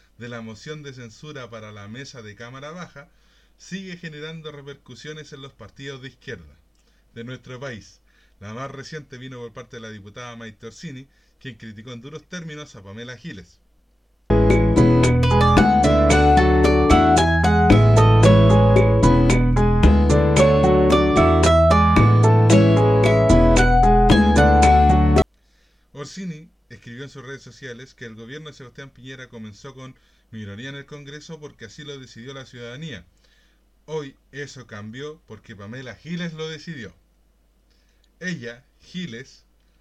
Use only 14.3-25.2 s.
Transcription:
Already playing: A1 E3 G#3 C#4 E4 G#4 G#5
14.50 high bongo, claves, maracas
14.76 E1 G#3 B3 C#4 E4 B4 B5, high bongo, maracas
15.03 muted steel-string acoustic guitar stroke, high bongo, claves, maracas
15.23 B4
15.30 G#3 G#4 G#5, maracas
15.41 D5
15.56 D2 D3 G#3 B3 E4 F#5, high bongo, low bongo, maracas
15.83 D3 D4 D5 E5, high bongo, maracas
16.09 D3 A3 D4 F#4 F#5, high bongo, claves, maracas
16.37 F#3 F#4 A4 F#5, high bongo, maracas
16.64 D5, high bongo, maracas
16.89 E2 A3 D4 E4 F#4 E5 F#5 E6, claves, maracas
17.16 G#5, muted steel-string acoustic guitar stroke, high bongo, maracas
17.43 G#3 G#4 F#5 G#5, high bongo, maracas
17.70 A1 D3 G#3 B3 E4 E5, high bongo, low bongo, claves, maracas
17.96 A3 A4 D#5 A5, high bongo, maracas
18.23 E3 G#3 C#4 E4 C#5 E5, high bongo, maracas
18.49 G#3 G#4 G#5, high bongo, maracas
18.76 high bongo, claves, maracas
19.03 E1 G#3 B3 C#4 E4 B4 B5, high bongo, maracas
19.30 muted steel-string acoustic guitar stroke, high bongo, claves, maracas
19.56 G#3 G#4 G#5, maracas
19.83 D2 D3 G#3 B3 E4, high bongo, low bongo, maracas
20.09 D3 D4 D5, high bongo, maracas
20.36 D3 A3 D4 F#4 C#5, high bongo, claves, maracas
20.63 F#3 F#4 F#5, high bongo, maracas
20.90 D5, high bongo, maracas
21.16 E2 A3 D4 E4 F#4 E5 E6, claves, maracas
21.43 E5, muted steel-string acoustic guitar stroke, high bongo, maracas
21.70 G#3 G#4 D5 G#5, high bongo, maracas
21.96 A1 D3 G#3 B3 E4, high bongo, low bongo, claves, maracas
22.23 A3 A4 A5, high bongo, maracas
22.50 E3 G#3 C#4 E4 C#5 E5, high bongo, maracas
22.76 G#3 G#4 G#5, high bongo, maracas
23.03 E5, high bongo, claves, maracas
23.29 E1 G#3 B3 C#4 E4 B4 B5, high bongo, maracas
23.56 F#5, muted steel-string acoustic guitar stroke, high bongo, claves, maracas
23.83 G#3 G#4 G#5, maracas
24.09 D2 D3 G#3 B3 E4 G#5, high bongo, low bongo, maracas
24.36 D3 D4 D5 F#5, high bongo, maracas
24.62 D3 A3 D4 F#4, high bongo, claves, maracas
24.89 F#3 F#4 F#5, high bongo, maracas
25.16 E5, high bongo, maracas

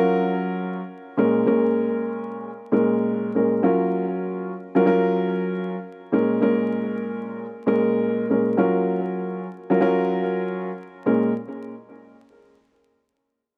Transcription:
Already playing: F#3 C#4 F4 A#4
1.17 A#2 G#3 C#4 A#4
1.46 A#2 G#3 C#4 A#4
2.72 A#2 G#3 C#4 A#4
3.35 A#2 G#3 C#4 A#4
3.63 F#3 C#4 F4 A#4
4.75 F#3 C#4 F4 A#4
4.86 F#3 C#4 F4 A#4
6.12 A#2 G#3 C#4 A#4
6.41 A#2 G#3 C#4 A#4
7.66 A#2 G#3 C#4 A#4
8.29 A#2 G#3 C#4 A#4
8.57 F#3 C#4 F4 A#4
9.70 F#3 C#4 F4 A#4
9.80 F#3 C#4 F4 A#4
11.06 A#2 G#3 C#4 A#4

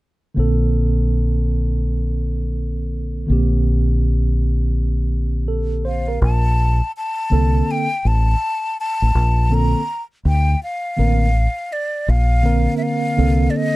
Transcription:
0.34 A#1 D3 A#3 C4
0.40 A4
3.27 A#1 D3 A#3 C4
3.32 G4
5.48 A4
5.85 C5 F5
6.08 A#4
6.22 A#1 A5
6.97 A5
7.30 C2 D3 A#3 C4 A4
7.71 G5
8.05 A1 A5
8.80 A5
9.02 A1
9.15 A#1
9.49 D3 A#3 C4 A4
9.54 A#5
10.25 D2 G5
10.63 F5
10.97 A1 D3 A#3 C4 A#4
11.73 D5
12.08 A#1 F5
12.43 D3 A#3 C4 A#4
12.77 E5
12.83 F5
13.16 C2 D3 A#3 C4 A4
13.50 D5
13.56 D#5

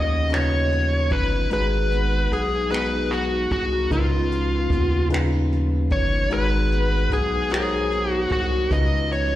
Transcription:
Already playing: D#2 C#3 F3 B3 C#4 D#4 F4 B4 D#5
0.30 C#3 C#4 D#4 F4 B4, closed hi-hat
0.34 C#5, finger snap
0.71 F3, closed hi-hat
1.10 G1 D#4 B4, kick, closed hi-hat
1.50 G#1 G#3 D#4 F#4 G#4 B4, closed hi-hat
1.92 B3, closed hi-hat
2.31 B1 F#4 G#4, closed hi-hat
2.69 G#3 B3 D#4 F#4 G#4 B4, closed hi-hat
2.74 finger snap
2.93 A#4
3.11 B3 F#4, closed hi-hat
3.51 C2 F#4 G#4, kick, closed hi-hat
3.72 A#4
3.90 C#2 C#3 C#4 D#4 F4 A#4, kick, closed hi-hat
3.99 B4
4.31 F3, closed hi-hat
4.70 D#2 B3, kick, closed hi-hat
5.09 C#3 C#4 D#4 F4 B4, closed hi-hat
5.14 finger snap
5.32 D#4
5.52 F3, closed hi-hat
5.90 G1 D#4 C#5, kick, closed hi-hat
6.30 G#1 G#3 D#4 F#4 G#4 B4, closed hi-hat
6.72 B3, closed hi-hat
7.10 B1 F#4 G#4, kick, closed hi-hat
7.50 G#3 D#4 F#4 G#4 A#4 C5, closed hi-hat
7.54 finger snap
7.59 C#5
7.92 B3, closed hi-hat
8.12 F#4
8.29 C2 F#4 G#4, kick, closed hi-hat
8.51 A#4
8.70 C#2 C#3 C#4 D#4 F4 B4 D#5, kick, closed hi-hat
9.11 F3 C#5, closed hi-hat

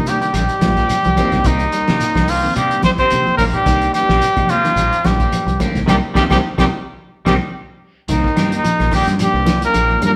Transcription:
Already playing: C3 D#3 A#3 D4 D#4
0.06 G2 D#3 G4, muted clean electric guitar stroke, closed hi-hat, low conga, shekere
0.10 G3
0.22 D#3, closed hi-hat, shekere
0.33 A#1 G2 D#3 G3 C4 G4, muted clean electric guitar stroke, snare, closed hi-hat, high conga, claves, shekere
0.38 G3
0.49 closed hi-hat, shekere
0.61 A#1 D#3 G3 A#3 F4, kick, snare, closed hi-hat, high conga, shekere
0.77 A#3 C4 G4, kick, snare, closed hi-hat, shekere
0.89 muted fingered electric bass stroke, closed hi-hat, high conga, claves, shekere
1.04 C2 F3, closed hi-hat, high conga, shekere
1.17 D#3 G3 A#3 C4 G4, muted clean electric guitar stroke, kick, closed hi-hat, high conga, low conga, claves, shekere
1.32 C2, kick, snare, closed hi-hat, shekere
1.44 C2 D#2 D#3 A#3 C4 D#4 G4, muted clean electric guitar stroke, kick, closed hi-hat, high conga, low conga, shekere
1.48 D#3
1.59 closed hi-hat, shekere
1.72 G3, closed hi-hat, claves, shekere
1.88 C3 D#3 A#3 G4 D5, muted clean electric guitar stroke, snare, closed hi-hat, shekere
2.00 snare, closed hi-hat, high conga, shekere
2.15 C2 F3, kick, snare, high conga, claves, shekere
2.28 F2 D#3 F3 A#3 C4 F4 G4, open hi-hat, low conga, shekere
2.42 D#3 A#3 C4, shekere
2.56 G2 C3 D#3 G3 A#3 C4 G4, closed hi-hat, high conga, claves, shekere
2.71 closed hi-hat, shekere
2.83 C3 G3 C4 C5, kick, snare, closed hi-hat, high conga, low conga, shekere
2.98 C3 A#3 C4 G4 C5, kick, snare, closed hi-hat, shekere
3.10 C3 D#3 A#3 D4, closed hi-hat, high conga, claves, shekere
3.26 F3, muted fingered electric bass stroke, shekere
3.37 A#1 A#2 D#3 A#3 C4 G4 A#4, kick, snare, open hi-hat, high conga, low conga, claves, shekere
3.53 G2 G3 G4, kick, closed hi-hat, shekere
3.65 C2 D#3 A#3 C4 D#4 G4, kick, closed hi-hat, high conga, shekere
3.81 closed hi-hat, shekere
3.94 G2 G3 G4, muted clean electric guitar stroke, snare, closed hi-hat, claves, shekere
4.09 A#1 A#3 C4 G4, snare, shekere
4.21 closed hi-hat, high conga, shekere
4.36 C3 D#3 F3 A#3 D#4, kick, closed hi-hat, high conga, claves, shekere
4.49 F2 D#3 F3 A#3 C4 F4 G4, closed hi-hat, low conga, shekere
4.64 D#3, snare, closed hi-hat, shekere
4.76 A#1 D#3 G3 A#3 C4 G4, closed hi-hat, high conga, claves, shekere
4.92 muted fingered electric bass stroke, closed hi-hat, shekere
5.03 A#1 G2 D#3 G3 A#3 D4 G4, kick, snare, closed hi-hat, high conga, shekere
5.20 A#3 C4 G4, kick, closed hi-hat, shekere
5.32 closed hi-hat, high conga, claves, shekere
5.46 C2 F3, closed hi-hat, shekere
5.59 D#3 G3 A#3 C4 D4 G4, kick, snare, closed hi-hat, high conga, low conga, claves, shekere
5.75 C2, kick, snare, closed hi-hat, shekere
5.86 C2 G2 A#2 C3 D#3 G3 A#3 C4 D#4 G4, kick, snare, high conga, claves, shekere
6.14 C2 G2 A#2 C3 D#3 G3 A#3 C4 D#4 G4, kick, snare, high conga, claves, shekere
6.30 C2 G2 A#2 C3 D#3 G3 A#3 C4 D#4 G4, kick, snare, high conga, claves, shekere
6.58 C2 G2 A#2 C3 D#3 G3 A#3 C4 D#4 G4, kick, snare, high conga, claves, shekere
7.25 C2 G2 A#2 C3 D#3 G3 A#3 C4 D#4 G4, kick, snare, high conga, claves, shekere
8.08 C2 D#2 D#3 A#3 C4 D4 D#4, muted clean electric guitar stroke, kick, closed hi-hat, shekere
8.24 kick, shekere
8.36 G2 D#3 G3 A#3 C4 D4 G4, snare, closed hi-hat, claves, shekere
8.52 D#2 D#3 D#4, closed hi-hat, shekere
8.64 F3, muted fingered electric bass stroke, closed hi-hat, shekere
8.79 A#1, snare, high conga, claves, shekere
8.91 G2 D#3 G3 A#3 C4 D4 G4, kick, open hi-hat, low conga, shekere
9.07 G2, snare, closed hi-hat, shekere
9.19 G2 D#3 F3 G3 A#3 D4 G4, closed hi-hat, high conga, claves, shekere
9.34 C2 C4 G4, shekere
9.46 D#3, snare, closed hi-hat, high conga, shekere
9.62 A#2 A#3 A#4, snare, closed hi-hat, shekere
9.74 A#1 D3 D#3 A#3 C4 G4, closed hi-hat, high conga, claves, shekere
9.90 high conga, shekere
10.01 G2 A#2 D#3, closed hi-hat, high conga, low conga, claves, shekere
10.06 A#3 A#4

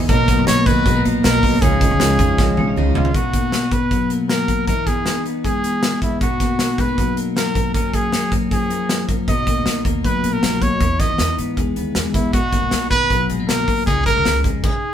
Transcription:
Already playing: G#3 B3
0.00 D#4
0.08 B1 B2 F#3 A#3 B3 D#4 A#4 A#5, kick, closed hi-hat
0.28 F#3 A#3 D#4, kick, snare, closed hi-hat
0.39 B1
0.47 B1 B2 F#3 A#3 D#4 C#5, snare, closed hi-hat
0.66 D#2 F#3 A#3 D#4 B4, kick, closed hi-hat
0.85 B1 B2 F#3 G#3 A#3 D#4, kick, closed hi-hat
0.95 A#3
1.04 A#1 F#3 A#3 D#4, closed hi-hat
1.23 B1 B2 F#3 A#3 D#4 A#4, snare, closed hi-hat
1.42 B1 F#3 A#3 D#4, kick, open hi-hat
1.61 C#2 C#3 F3 G#3 C#4 D#4 F4 G#4, kick, closed hi-hat
1.80 F3 G#3 D#4, kick, closed hi-hat
1.91 C#2
1.99 C#2 C#3 F3 G#3 D#4, snare, closed hi-hat
2.18 F2 F3 G#3 D#4, kick, closed hi-hat
2.38 C#2 C#3 F3 G#3 D#4, kick, snare
2.57 B1 F3 G#3 C#4 D#4, high tom
2.67 D#4
2.76 C#2 C#3 F3 G#3 D#4
2.94 C#2 F3 G#3 D#4 F4, floor tom
3.05 floor tom
3.14 B2 D#4 F#4, kick, closed hi-hat
3.33 A#3, kick, closed hi-hat
3.52 C#4, snare, closed hi-hat
3.63 D#4
3.72 B4, kick, closed hi-hat
3.91 F#3, kick, closed hi-hat
4.10 A#3, closed hi-hat
4.29 F#3 A#4, snare, closed hi-hat
4.48 A#3, kick, closed hi-hat
4.67 E3 D#4 A#4, kick, closed hi-hat
4.87 B3 G#4, kick, closed hi-hat
5.06 D#4, snare, closed hi-hat
5.26 B3, closed hi-hat
5.45 G#3 G#4, kick, closed hi-hat
5.64 B3, closed hi-hat
5.83 G#3, snare, closed hi-hat
6.02 B3 E4, kick, closed hi-hat
6.21 B2 D#4 F#4, kick, closed hi-hat
6.40 A#3, kick, snare, closed hi-hat
6.59 D#4, snare, closed hi-hat
6.78 G#3 B4, kick, closed hi-hat
6.88 A#3
6.97 F#3, kick, closed hi-hat
7.17 A#3, closed hi-hat
7.36 F#3 A#4, snare, closed hi-hat
7.55 A#3, kick, closed hi-hat
7.74 F#2 C#4 A#4, kick, closed hi-hat
7.93 A#3 G#4, kick, closed hi-hat
8.12 C#4, snare, closed hi-hat
8.32 A#3, kick, closed hi-hat
8.51 F3 G#4, kick, closed hi-hat
8.70 A#3, closed hi-hat
8.89 F3, snare, closed hi-hat
9.09 A#3, kick, closed hi-hat
9.28 B1 B2 D#4 D#5, kick, closed hi-hat
9.47 A#3, kick, closed hi-hat
9.57 B1
9.66 B1 D#4, snare, closed hi-hat
9.85 D#2 A#3, kick, closed hi-hat
10.04 B1 F#3 B4, kick, closed hi-hat
10.24 A#1 A#3, closed hi-hat
10.33 A#4
10.43 B1 F#3, snare, closed hi-hat
10.62 B1 A#3 C#5, kick, closed hi-hat
10.80 E2 E3 D#4, kick, closed hi-hat
11.00 B3 D#5, kick, snare, closed hi-hat
11.10 E2
11.18 E2 D#4, snare, closed hi-hat
11.38 G#2 B3, closed hi-hat
11.57 E2 G#3, kick, closed hi-hat
11.76 D#2 B3, closed hi-hat
11.95 E2 G#3, snare, closed hi-hat
12.14 E2 B3 E4, kick, closed hi-hat
12.33 B1 B2 D#4 F#4, kick, closed hi-hat
12.53 A#3, kick, closed hi-hat
12.63 B1
12.71 B1 D#4, snare, closed hi-hat
12.91 D#2 B4, kick, closed hi-hat
13.10 B1 F#3, kick, closed hi-hat
13.30 A#1 G#3, closed hi-hat
13.40 A#3
13.48 B1 F#3 A#4, snare, closed hi-hat
13.68 B1 A#3, kick, open hi-hat
13.86 C#2 C#3 D#4 G#4, kick, closed hi-hat
14.06 G#3 A#4, kick, closed hi-hat
14.17 C#2
14.25 C#2 D#4, snare, closed hi-hat
14.44 F2 G#3, kick, closed hi-hat
14.64 G#4, kick, crash

